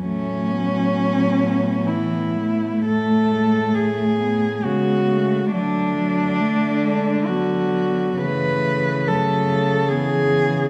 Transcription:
X:1
M:3/4
L:1/8
Q:1/4=68
K:A
V:1 name="Cello"
C4 E2 | A2 G2 F2 | D4 F2 | B2 A2 G2 |]
V:2 name="Cello"
A, B,4- B, | A, G, A, B, B, A, | A,4 B,2 | A,2 A,2 B,2 |]
V:3 name="Cello" clef=bass
F,4 E, A,- | A,4 G,2 | F, F, A, G, F,2 | E,2 F,2 E,2 |]
V:4 name="Cello" clef=bass
A,,6 | A,,4 C,2 | D,6 | C,6 |]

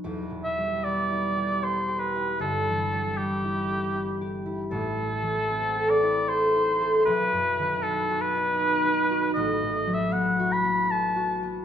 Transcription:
X:1
M:3/4
L:1/16
Q:1/4=78
K:Em
V:1 name="Oboe"
z2 e2 d4 c2 B2 | A4 G6 z2 | A6 d2 c4 | B4 A2 B6 |
^d3 e f2 b2 a3 z |]
V:2 name="Harp"
(3[E,,,E,,B,]2 B,,2 G,2 (3B,2 E2 G2 (3B2 G2 E2 | (3[G,,,G,,]2 E,2 G,2 (3B,2 E2 G2 (3E2 G2 E2 | (3[A,,,A,,]2 A,2 E,2 (3C2 A2 E2 (3A2 E2 A2 | (3B,,,2 F,,2 ^D,2 (3B,2 F2 ^D2 (3F2 D2 F2 |
(3A,,,2 A,,2 F,2 (3B,2 F2 B,2 (3B2 F2 B,2 |]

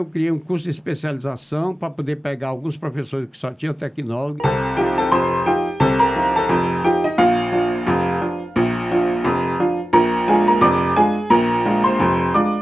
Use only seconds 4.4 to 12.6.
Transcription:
X:1
M:2/4
L:1/16
Q:"Swing 16ths" 1/4=87
K:Bb
V:1 name="Upright piano"
[Aa]2 [Gg] [Aa] [cc']2 [Gg]2 | [Aa] [Bb]2 [Aa]3 [Gg] [Ee] | [Ff]8- | [Ff]2 z6 |
[Bb]2 [_A_a] [Bb] [dd']2 [Aa]2 | [Bb]3 [cc']3 [dd']2 |]
V:2 name="Upright piano" clef=bass
[C,,C,]2 [F,EF]2 [F,,,F,,]2 [F,EF]2 | [C,,C,]2 [F,EF]2 [F,,,F,,]2 [F,EF]2 | [B,,,B,,]2 [F,DF]2 [F,,,F,,]2 [F,DF]2 | [B,,,B,,]2 [F,DF]2 [F,,,F,,]2 [F,DF]2 |
[B,,,B,,]2 [_A,DF]2 [F,,,F,,]2 [A,DF]2 | [B,,,B,,]2 [_A,DF]2 [F,,,F,,]2 [A,DF]2 |]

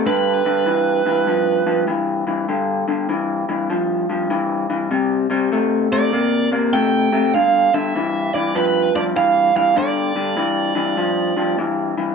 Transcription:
X:1
M:4/4
L:1/8
Q:"Swing" 1/4=99
K:Gmix
V:1 name="Overdriven electric guitar"
B6 z2 | z8 | z3 d2 z g2 | f e2 d B d f f |
d6 z2 |]
V:2 name="Clean electric guitar" clef=bass
[G,,D,] [G,,D,] [G,,E,] [G,,E,] [G,,F,] [G,,F,] [G,,E,] [G,,E,] | [G,,D,] [G,,D,] [G,,E,] [G,,E,] [G,,F,] [G,,F,] [G,,E,] [G,,E,] | [C,G,] [C,G,] [C,A,] [C,A,] [C,_B,] [C,B,] [C,A,] [C,A,] | [G,,D,] [G,,D,] [G,,E,] [G,,E,] [G,,F,] [G,,F,] [G,,E,] [G,,E,] |
[G,,D,] [G,,D,] [G,,E,] [G,,E,] [G,,F,] [G,,F,] [G,,E,] [G,,E,] |]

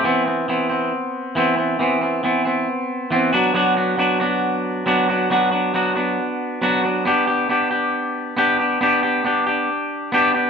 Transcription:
X:1
M:4/4
L:1/8
Q:1/4=137
K:Clyd
V:1 name="Clean electric guitar"
[E,B,C] [B,C] [E,B,C] [B,C]3 [E,B,C] [B,C] | [E,B,C] [B,C] [E,B,C] [B,C]3 [E,B,C] [F,B,DF] | [F,B,DF] [B,DF] [F,B,DF] [B,DF]3 [F,B,DF] [B,DF] | [F,B,DF] [B,DF] [F,B,DF] [B,DF]3 [F,B,DF] [B,DF] |
[B,DG] [DG] [B,DG] [DG]3 [B,DG] [DG] | [B,DG] [DG] [B,DG] [DG]3 [B,DG] [DG] |]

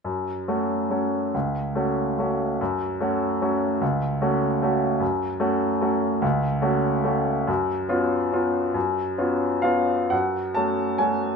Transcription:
X:1
M:3/4
L:1/8
Q:1/4=143
K:F#m
V:1 name="Grand piano"
F,,2 [A,CF]2 [A,CF]2 | C,,2 [A,CF]2 [A,CF]2 | F,,2 [A,CF]2 [A,CF]2 | C,,2 [A,CF]2 [A,CF]2 |
F,,2 [A,CF]2 [A,CF]2 | C,,2 [A,CF]2 [A,CF]2 | F,,2 [B,C^E]2 [B,CE]2 | F,,2 [B,C^E]2 [B,CE^e]2 |
[F,,f]2 [A,CFa]2 [A,CFg]2 |]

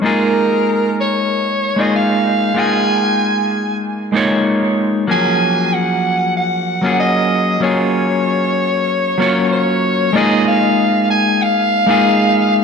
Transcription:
X:1
M:4/4
L:1/16
Q:1/4=95
K:A#phr
V:1 name="Soprano saxophone"
A6 c4- c d e4 | g8 z8 | g4 f4 f4 d4 | c12 c4 |
d2 e4 g2 e8 |]
V:2 name="Clean electric guitar"
[G,A,DEG]8- [G,A,DEG]3 [G,A,DEG]4- [G,A,DEG] | [G,A,DEG]8- [G,A,DEG]2 [G,A,DEc]6 | [E,F,A,CG]8- [E,F,A,CG]3 [F,A,CEG]4- [F,A,CEG] | [F,A,CEG]8- [F,A,CEG]2 [F,A,CEc]6 |
[G,A,DEG]8- [G,A,DEG]3 [G,A,DEG]4- [G,A,DEG] |]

